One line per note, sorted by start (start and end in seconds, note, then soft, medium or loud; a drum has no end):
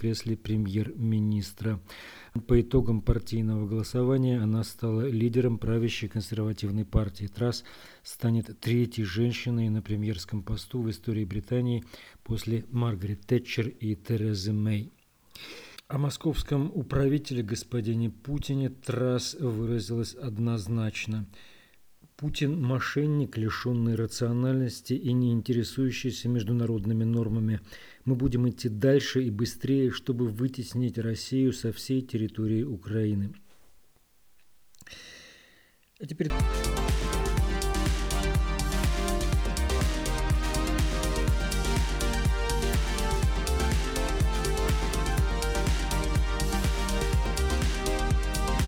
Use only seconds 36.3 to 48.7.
36.30 37.35 D#3 medium
36.30 37.35 A3 medium
36.30 37.35 C4 medium
36.30 39.29 F4 medium
36.30 37.28 A4 loud
36.40 36.57 A3 medium
36.40 36.57 D#4 medium
36.40 36.57 F4 medium
36.40 36.51 G4 loud
36.40 36.57 C5 medium
36.40 36.51 G5 medium
36.40 kick loud
36.40 closed hi-hat medium
36.40 shaker medium
36.52 36.61 G1 medium
36.52 snare medium
36.64 36.74 G1 loud
36.64 36.72 D5 medium
36.64 36.72 D6 medium
36.64 open hi-hat loud
36.64 high conga medium
36.64 shaker medium
36.77 36.86 G1 medium
36.77 36.87 A3 medium
36.77 36.87 D#4 medium
36.77 36.87 F4 medium
36.77 36.87 G4 loud
36.77 36.87 C5 loud
36.77 36.87 G5 medium
36.77 closed hi-hat soft
36.77 closed hi-hat medium
36.88 kick loud
36.88 snare loud
36.88 closed hi-hat medium
36.88 shaker medium
37.01 37.10 G1 medium
37.01 37.18 A3 medium
37.01 37.18 D#4 medium
37.01 37.18 F4 medium
37.01 37.18 C5 medium
37.01 37.08 D5 medium
37.01 37.08 D6 medium
37.01 snare soft
37.01 low conga medium
37.13 37.22 G1 loud
37.13 37.24 G4 loud
37.13 37.24 G5 medium
37.13 open hi-hat loud
37.13 low conga medium
37.13 shaker medium
37.25 37.34 G1 loud
37.25 snare soft
37.25 closed hi-hat medium
37.25 high bongo medium
37.25 high conga medium
37.37 39.31 D#3 medium
37.37 39.31 G3 medium
37.37 37.55 G3 medium
37.37 39.31 D4 medium
37.37 37.55 D#4 medium
37.37 37.55 F4 medium
37.37 38.01 G4 loud
37.37 37.55 D5 loud
37.37 37.45 D5 medium
37.37 37.45 D6 medium
37.37 kick loud
37.37 closed hi-hat medium
37.37 shaker medium
37.50 37.59 G1 medium
37.50 37.60 G4 loud
37.50 37.60 G5 medium
37.50 low conga medium
37.62 37.71 G1 loud
37.62 open hi-hat loud
37.62 shaker medium
37.74 37.83 G1 medium
37.74 37.85 G3 medium
37.74 37.85 D#4 medium
37.74 37.85 F4 medium
37.74 37.81 D5 medium
37.74 37.85 D5 loud
37.74 37.81 D6 medium
37.74 snare soft
37.74 closed hi-hat medium
37.74 high bongo medium
37.86 37.97 G4 loud
37.86 37.97 G5 medium
37.86 kick loud
37.86 snare loud
37.86 closed hi-hat medium
37.86 shaker medium
37.99 38.07 G1 medium
37.99 closed hi-hat soft
38.10 38.20 G1 loud
38.10 38.22 G3 medium
38.10 38.22 D#4 medium
38.10 38.22 F4 medium
38.10 38.74 G4 loud
38.10 38.18 D5 medium
38.10 38.22 D5 loud
38.10 38.18 D6 medium
38.10 open hi-hat loud
38.10 high conga medium
38.10 shaker medium
38.23 38.32 G1 medium
38.23 38.34 G4 loud
38.23 38.34 G5 medium
38.23 closed hi-hat medium
38.35 38.53 G3 medium
38.35 38.53 D#4 medium
38.35 38.53 F4 medium
38.35 38.52 D5 medium
38.35 kick loud
38.35 closed hi-hat medium
38.35 shaker medium
38.48 38.56 G1 medium
38.48 38.54 D5 medium
38.48 38.54 D6 medium
38.59 38.69 G1 loud
38.59 38.70 G4 loud
38.59 38.70 G5 medium
38.59 open hi-hat medium
38.59 open hi-hat loud
38.59 high conga medium
38.72 38.81 G1 medium
38.72 38.82 G3 medium
38.72 38.82 D#4 medium
38.72 38.82 F4 medium
38.72 38.82 D5 loud
38.72 snare soft
38.72 closed hi-hat medium
38.83 39.48 F4 loud
38.83 38.91 D5 medium
38.83 38.91 D6 medium
38.83 kick loud
38.83 snare loud
38.83 closed hi-hat medium
38.83 shaker loud
38.95 39.05 G1 medium
38.95 39.13 G3 medium
38.95 39.13 D#4 medium
38.95 39.13 F4 medium
38.95 39.07 G4 loud
38.95 39.13 D5 loud
38.95 39.07 G5 medium
38.95 snare soft
39.08 39.17 F1 loud
39.08 open hi-hat loud
39.08 shaker medium
39.20 39.29 G1 medium
39.20 39.28 D5 medium
39.20 39.28 D6 medium
39.20 snare medium
39.20 closed hi-hat medium
39.20 high conga medium
39.32 41.26 C3 medium
39.32 41.26 G3 medium
39.32 39.50 A#3 loud
39.32 41.26 A#3 medium
39.32 39.50 D#4 medium
39.32 41.26 D#4 medium
39.32 39.50 G4 medium
39.32 39.44 G4 loud
39.32 39.50 C5 loud
39.32 39.44 G5 medium
39.32 kick loud
39.32 closed hi-hat medium
39.32 shaker medium
39.45 39.54 G1 medium
39.45 closed hi-hat soft
39.45 low conga loud
39.57 39.66 C2 loud
39.57 41.18 D#4 loud
39.57 39.64 D5 medium
39.57 39.64 D6 medium
39.57 open hi-hat loud
39.57 shaker medium
39.69 39.78 C2 medium
39.69 39.80 A#3 medium
39.69 39.80 D#4 medium
39.69 39.80 G4 medium
39.69 39.80 G4 loud
39.69 39.80 C5 loud
39.69 39.80 G5 medium
39.69 snare medium
39.69 closed hi-hat medium
39.69 high bongo medium
39.81 kick loud
39.81 snare loud
39.81 closed hi-hat medium
39.81 shaker loud
39.94 40.03 F1 medium
39.94 40.01 D5 medium
39.94 40.01 D6 medium
39.94 closed hi-hat soft
40.06 40.15 F1 loud
40.06 40.17 A#3 medium
40.06 40.17 D#4 medium
40.06 40.17 G4 medium
40.06 40.17 G4 loud
40.06 40.17 C5 loud
40.06 40.17 G5 medium
40.06 open hi-hat loud
40.06 high conga medium
40.06 shaker medium
40.18 40.27 F1 medium
40.18 closed hi-hat soft
40.30 40.48 A#3 medium
40.30 40.48 D#4 medium
40.30 40.48 G4 medium
40.30 40.48 C5 medium
40.30 40.37 D5 medium
40.30 40.37 D6 medium
40.30 kick loud
40.30 closed hi-hat medium
40.30 shaker medium
40.43 40.51 G1 medium
40.43 40.53 G4 loud
40.43 40.53 G5 medium
40.43 snare medium
40.54 40.64 G1 loud
40.54 40.72 A#3 medium
40.54 40.72 D#4 medium
40.54 40.62 G4 medium
40.54 40.72 G4 medium
40.54 40.72 C5 medium
40.54 40.62 G5 medium
40.54 open hi-hat loud
40.54 high conga medium
40.54 shaker medium
40.67 40.76 G1 medium
40.67 40.71 F4 loud
40.67 40.71 F5 medium
40.67 closed hi-hat medium
40.67 closed hi-hat soft
40.79 40.90 G4 medium
40.79 40.90 G5 medium
40.79 kick loud
40.79 snare loud
40.79 closed hi-hat medium
40.79 shaker medium
40.91 41.00 G1 medium
40.91 41.01 A#3 medium
40.91 41.01 D#4 medium
40.91 41.01 G4 medium
40.91 41.01 C5 medium
40.91 snare soft
40.91 low conga medium
41.03 41.13 G1 loud
41.03 41.14 A#3 loud
41.03 41.14 D#4 medium
41.03 41.14 G4 medium
41.03 41.14 A#4 medium
41.03 41.14 C5 loud
41.03 41.14 A#5 medium
41.03 open hi-hat loud
41.03 low conga medium
41.03 shaker medium
41.16 41.25 G1 medium
41.16 41.20 A#4 loud
41.16 41.20 A#5 medium
41.16 snare soft
41.16 closed hi-hat medium
41.16 high bongo medium
41.16 high conga medium
41.28 43.21 D3 medium
41.28 43.21 G3 medium
41.28 43.21 A#3 medium
41.28 41.45 A#3 medium
41.28 47.09 F4 medium
41.28 41.45 F4 medium
41.28 41.45 G4 medium
41.28 41.91 A#4 loud
41.28 41.45 D5 loud
41.28 kick loud
41.28 closed hi-hat medium
41.28 ride medium
41.28 shaker medium
41.40 41.49 G1 medium
41.40 41.47 G5 loud
41.40 41.47 G6 medium
41.40 low conga medium
41.51 41.61 G1 loud
41.51 41.63 G4 loud
41.51 41.63 G5 medium
41.51 open hi-hat loud
41.51 ride medium
41.51 shaker medium
41.64 41.73 G1 medium
41.64 41.75 A#3 medium
41.64 41.75 F4 medium
41.64 41.75 G4 medium
41.64 41.75 D5 loud
41.64 snare medium
41.64 closed hi-hat medium
41.64 high bongo medium
41.76 41.84 G5 loud
41.76 41.84 G6 medium
41.76 kick loud
41.76 snare loud
41.76 closed hi-hat medium
41.76 ride medium
41.76 shaker medium
41.89 41.98 G1 medium
41.89 41.99 G4 loud
41.89 41.99 G5 medium
41.89 closed hi-hat soft
42.00 42.10 G1 loud
42.00 42.12 A#3 medium
42.00 42.12 F4 medium
42.00 42.12 G4 medium
42.00 42.65 A#4 loud
42.00 42.12 D5 loud
42.00 open hi-hat loud
42.00 ride medium
42.00 high conga medium
42.00 shaker medium
42.13 42.22 G1 medium
42.13 42.20 G5 loud
42.13 42.20 G6 medium
42.13 closed hi-hat medium
42.25 42.43 A#3 medium
42.25 42.43 F4 medium
42.25 42.43 G4 medium
42.25 42.36 G4 loud
42.25 42.43 D5 medium
42.25 42.36 G5 medium
42.25 kick loud
42.25 closed hi-hat medium
42.25 ride medium
42.25 shaker medium
42.38 42.46 G1 medium
42.49 42.59 G1 loud
42.49 42.57 G5 loud
42.49 42.57 G6 medium
42.49 open hi-hat medium
42.49 open hi-hat loud
42.49 ride medium
42.49 high conga medium
42.62 42.71 G1 loud
42.62 42.73 A#3 medium
42.62 42.73 F4 medium
42.62 42.73 G4 medium
42.62 42.73 G4 loud
42.62 42.73 D5 loud
42.62 42.73 G5 medium
42.62 snare soft
42.62 closed hi-hat medium
42.73 43.38 A4 loud
42.73 kick loud
42.73 snare loud
42.73 closed hi-hat medium
42.73 ride medium
42.73 shaker loud
42.86 42.95 G1 medium
42.86 43.04 A#3 medium
42.86 43.04 F4 medium
42.86 43.04 G4 medium
42.86 43.04 D5 loud
42.86 42.94 G5 loud
42.86 42.94 G6 medium
42.86 snare soft
42.98 43.08 F1 loud
42.98 43.09 G4 loud
42.98 43.10 G5 medium
42.98 open hi-hat loud
42.98 ride medium
42.98 shaker medium
43.11 43.20 G1 medium
43.11 snare medium
43.11 closed hi-hat soft
43.11 high conga medium
43.23 45.16 D#3 medium
43.23 43.40 A3 medium
43.23 45.16 A3 medium
43.23 45.16 C4 medium
43.23 43.40 D#4 medium
43.23 43.40 F4 medium
43.23 43.40 C5 loud
43.23 43.30 G5 loud
43.23 43.30 G6 medium
43.23 kick loud
43.23 closed hi-hat medium
43.23 ride medium
43.23 shaker medium
43.35 43.44 G1 medium
43.35 43.46 G4 loud
43.35 43.46 G5 medium
43.35 low conga medium
43.47 43.56 C2 loud
43.47 45.09 A4 loud
43.47 open hi-hat loud
43.47 ride medium
43.47 shaker medium
43.60 43.68 C2 medium
43.60 43.70 A3 medium
43.60 43.70 D#4 medium
43.60 43.70 F4 medium
43.60 43.70 C5 loud
43.60 43.67 G5 loud
43.60 43.67 G6 medium
43.60 snare medium
43.60 closed hi-hat medium
43.60 high bongo medium
43.72 43.83 G4 medium
43.72 43.83 G5 medium
43.72 kick loud
43.72 snare loud
43.72 closed hi-hat medium
43.72 ride medium
43.72 shaker medium
43.84 43.93 F1 medium
43.84 closed hi-hat soft
43.96 44.05 F1 loud
43.96 44.07 A3 medium
43.96 44.07 D#4 medium
43.96 44.07 F4 medium
43.96 44.07 C5 loud
43.96 44.03 G5 medium
43.96 44.03 G6 medium
43.96 open hi-hat loud
43.96 ride medium
43.96 high conga medium
43.96 shaker medium
44.09 44.17 F1 medium
44.09 44.19 G4 loud
44.09 44.19 G5 medium
44.09 closed hi-hat medium
44.20 44.38 A3 medium
44.20 44.38 D#4 medium
44.20 44.38 F4 medium
44.20 44.38 C5 medium
44.20 kick loud
44.20 closed hi-hat medium
44.20 ride medium
44.20 shaker medium
44.33 44.42 G1 medium
44.33 44.40 G5 loud
44.33 44.40 G6 medium
44.33 snare medium
44.45 44.54 G1 medium
44.45 44.56 G4 loud
44.45 44.56 G5 medium
44.45 open hi-hat loud
44.45 ride medium
44.45 high conga medium
44.45 shaker medium
44.57 44.66 G1 loud
44.57 44.68 A3 medium
44.57 44.68 D#4 medium
44.57 44.68 F4 medium
44.57 44.68 C5 loud
44.57 closed hi-hat medium
44.57 closed hi-hat soft
44.69 44.77 G5 loud
44.69 44.77 G6 medium
44.69 kick loud
44.69 snare loud
44.69 closed hi-hat medium
44.69 ride medium
44.69 shaker medium
44.82 44.90 G1 medium
44.82 44.99 A3 medium
44.82 44.99 D#4 medium
44.82 44.99 F4 medium
44.82 44.92 G4 loud
44.82 44.99 C5 loud
44.82 44.92 G5 medium
44.82 snare soft
44.82 low conga medium
44.93 45.03 G1 loud
44.93 open hi-hat loud
44.93 ride medium
44.93 low conga medium
44.93 shaker medium
45.06 45.15 G1 medium
45.06 45.13 G5 loud
45.06 45.13 G6 medium
45.06 snare soft
45.06 closed hi-hat medium
45.06 high bongo medium
45.06 high conga medium
45.18 47.11 D#3 medium
45.18 45.35 G3 medium
45.18 48.68 G3 medium
45.18 47.11 D4 medium
45.18 45.35 D#4 medium
45.18 45.35 F4 medium
45.18 45.29 G4 loud
45.18 45.82 A#4 loud
45.18 45.35 D5 loud
45.18 45.29 G5 medium
45.18 kick loud
45.18 closed hi-hat medium
45.18 ride medium
45.18 shaker loud
45.31 45.39 G1 medium
45.31 low conga medium
45.42 45.52 G1 loud
45.42 45.50 G5 loud
45.42 45.50 G6 medium
45.42 open hi-hat medium
45.42 ride medium
45.42 shaker medium
45.55 45.64 G1 medium
45.55 45.65 G3 medium
45.55 45.65 D#4 medium
45.55 45.65 F4 medium
45.55 45.65 G4 loud
45.55 45.65 D5 loud
45.55 45.65 G5 medium
45.55 snare soft
45.55 closed hi-hat medium
45.55 high bongo medium
45.67 kick loud
45.67 snare loud
45.67 closed hi-hat medium
45.67 ride medium
45.67 shaker medium
45.79 45.88 G1 medium
45.79 45.86 G5 loud
45.79 45.86 G6 medium
45.79 closed hi-hat soft
45.91 46.00 G1 loud
45.91 46.02 G3 loud
45.91 46.02 D#4 medium
45.91 46.02 F4 medium
45.91 46.02 G4 loud
45.91 46.55 A#4 loud
45.91 46.02 D5 loud
45.91 46.02 G5 medium
45.91 open hi-hat loud
45.91 ride medium
45.91 high conga medium
45.91 shaker medium
46.04 46.12 G1 medium
46.04 closed hi-hat medium
46.15 46.33 G3 medium
46.15 46.33 D#4 medium
46.15 46.33 F4 medium
46.15 46.33 D5 medium
46.15 46.23 G5 loud
46.15 46.23 G6 medium
46.15 kick loud
46.15 closed hi-hat medium
46.15 ride medium
46.15 shaker medium
46.28 46.37 G1 medium
46.28 46.38 G4 loud
46.28 46.38 G5 medium
46.40 46.49 G1 loud
46.40 open hi-hat loud
46.40 open hi-hat medium
46.40 ride medium
46.40 high conga medium
46.52 46.61 G1 medium
46.52 46.63 G3 medium
46.52 46.63 D#4 medium
46.52 46.63 F4 medium
46.52 46.63 D5 loud
46.52 46.59 G5 loud
46.52 46.59 G6 medium
46.52 snare soft
46.52 closed hi-hat medium
46.64 46.75 G4 loud
46.64 47.28 A#4 loud
46.64 46.75 G5 medium
46.64 kick loud
46.64 snare loud
46.64 closed hi-hat medium
46.64 ride medium
46.64 shaker medium
46.77 46.86 G1 medium
46.77 46.94 G3 medium
46.77 46.94 D#4 medium
46.77 46.94 F4 medium
46.77 46.94 D5 loud
46.77 snare soft
46.89 46.98 F1 loud
46.89 46.96 G5 loud
46.89 46.96 G6 medium
46.89 open hi-hat loud
46.89 ride medium
46.89 shaker medium
47.01 47.10 G1 medium
47.01 47.12 G4 loud
47.01 47.12 G5 medium
47.01 snare medium
47.01 closed hi-hat medium
47.01 high conga medium
47.13 48.68 C3 medium
47.13 47.31 A#3 loud
47.13 48.68 A#3 medium
47.13 48.68 D#4 medium
47.13 47.31 D#4 medium
47.13 47.31 G4 medium
47.13 47.31 C5 loud
47.13 kick loud
47.13 closed hi-hat medium
47.13 ride medium
47.13 shaker medium
47.25 47.34 G1 medium
47.25 47.33 G5 loud
47.25 47.33 G6 medium
47.25 low conga loud
47.37 47.47 C2 loud
47.37 48.68 G4 loud
47.37 47.49 G4 loud
47.37 47.49 G5 medium
47.37 open hi-hat loud
47.37 ride medium
47.37 shaker medium
47.50 47.59 C2 medium
47.50 47.60 A#3 medium
47.50 47.60 D#4 medium
47.50 47.60 G4 medium
47.50 47.60 C5 loud
47.50 snare medium
47.50 closed hi-hat medium
47.50 high bongo medium
47.62 47.69 G5 loud
47.62 47.69 G6 medium
47.62 kick loud
47.62 snare loud
47.62 closed hi-hat medium
47.62 ride medium
47.62 shaker medium
47.74 47.83 F1 medium
47.74 47.85 G4 loud
47.74 47.85 G5 medium
47.74 closed hi-hat soft
47.86 47.95 F1 loud
47.86 47.97 A#3 loud
47.86 47.97 D#4 medium
47.86 47.97 G4 medium
47.86 47.97 C5 loud
47.86 open hi-hat loud
47.86 ride medium
47.86 high conga medium
47.86 shaker medium
47.99 48.07 F1 loud
47.99 48.06 G5 loud
47.99 48.06 G6 medium
47.99 closed hi-hat medium
48.11 48.28 A#3 medium
48.11 48.28 D#4 medium
48.11 48.28 G4 medium
48.11 48.22 G4 loud
48.11 48.28 C5 medium
48.11 48.22 G5 medium
48.11 kick loud
48.11 closed hi-hat medium
48.11 ride medium
48.23 48.32 G1 medium
48.23 closed hi-hat soft
48.34 48.44 G1 medium
48.34 open hi-hat loud
48.34 ride medium
48.34 high conga medium
48.34 shaker medium
48.48 48.56 G1 medium
48.48 48.58 A#3 medium
48.48 48.58 D#4 medium
48.48 48.58 G4 medium
48.48 48.58 C5 loud
48.48 48.54 C5 medium
48.48 48.54 C6 medium
48.48 closed hi-hat medium
48.59 48.64 G4 medium
48.59 48.64 G5 medium
48.59 kick loud
48.59 snare loud
48.59 closed hi-hat medium
48.59 ride medium
48.59 shaker medium